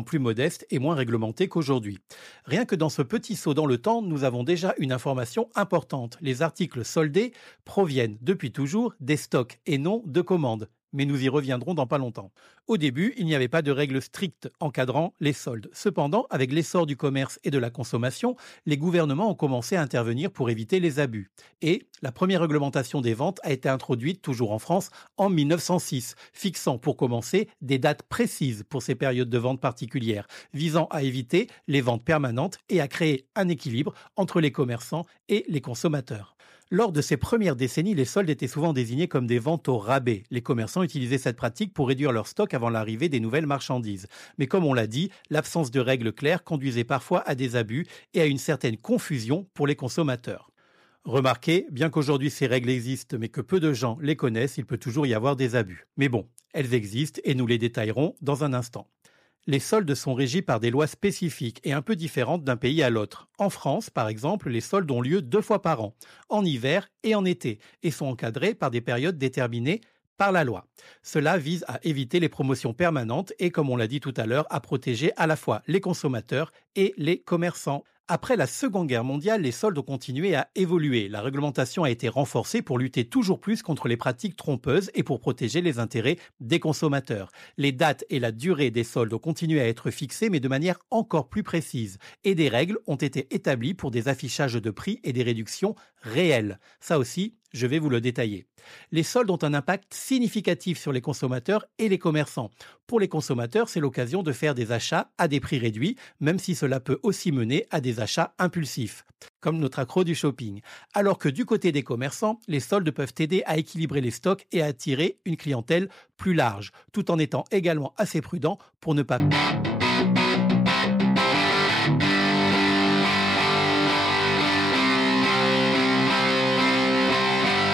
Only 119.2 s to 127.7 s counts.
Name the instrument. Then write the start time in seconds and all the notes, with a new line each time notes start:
distorted electric guitar
119.31 D2 A2 D3
119.49 D2 A2
119.65 D2 A2
119.81 B2 F#3 B3
119.99 B2 F#3
120.16 B2 F#3 B3
120.34 B2 F#3
120.50 B2 F#3
120.66 C3 G3 C4
120.83 C3 G3
121.00 C3 G3
121.16 C3 G3 C4
121.33 G2 D3 G3
121.49 G2 D3 G3
121.67 D2 A2 D3
121.85 D2 A2
122.00 G2 D3 G3
122.52 D3 G3
122.56 G2
123.02 G2 D3 G3
123.36 G2 D3 G3
123.87 G2 D3 G3
124.37 G2 D3 G3
124.72 C3 G3 C4
125.22 C3 G3 C4
125.73 C3 G3 C4
126.07 C3 G3 C4
126.58 C3 G3 C4
127.09 C3 G3 C4
127.43 G2 D3 G3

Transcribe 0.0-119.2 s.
plus modestes et moins réglementées qu'aujourd'hui. Rien que dans ce petit saut dans le temps, nous avons déjà une information importante. Les articles soldés proviennent depuis toujours des stocks et non de commandes. Mais nous y reviendrons dans pas longtemps. Au début, il n'y avait pas de règles strictes encadrant les soldes. Cependant, avec l'essor du commerce et de la consommation, les gouvernements ont commencé à intervenir pour éviter les abus. Et la première réglementation des ventes a été introduite, toujours en France, en 1906, fixant pour commencer des dates précises pour ces périodes de vente particulières, visant à éviter les ventes permanentes et à créer un équilibre entre les commerçants et les consommateurs. Lors de ces premières décennies, les soldes étaient souvent désignés comme des ventes au rabais. Les commerçants utilisaient cette pratique pour réduire leur stock avant l'arrivée des nouvelles marchandises. Mais comme on l'a dit, l'absence de règles claires conduisait parfois à des abus et à une certaine confusion pour les consommateurs. Remarquez, bien qu'aujourd'hui ces règles existent mais que peu de gens les connaissent, il peut toujours y avoir des abus. Mais bon, elles existent et nous les détaillerons dans un instant. Les soldes sont régis par des lois spécifiques et un peu différentes d'un pays à l'autre. En France, par exemple, les soldes ont lieu deux fois par an, en hiver et en été, et sont encadrés par des périodes déterminées par la loi. Cela vise à éviter les promotions permanentes et, comme on l'a dit tout à l'heure, à protéger à la fois les consommateurs et les commerçants. Après la Seconde Guerre mondiale, les soldes ont continué à évoluer. La réglementation a été renforcée pour lutter toujours plus contre les pratiques trompeuses et pour protéger les intérêts des consommateurs. Les dates et la durée des soldes ont continué à être fixées, mais de manière encore plus précise. Et des règles ont été établies pour des affichages de prix et des réductions réelles. Ça aussi, je vais vous le détailler. Les soldes ont un impact significatif sur les consommateurs et les commerçants. Pour les consommateurs, c'est l'occasion de faire des achats à des prix réduits, même si cela peut aussi mener à des achats impulsifs, comme notre accro du shopping. Alors que du côté des commerçants, les soldes peuvent aider à équilibrer les stocks et à attirer une clientèle plus large, tout en étant également assez prudent pour ne pas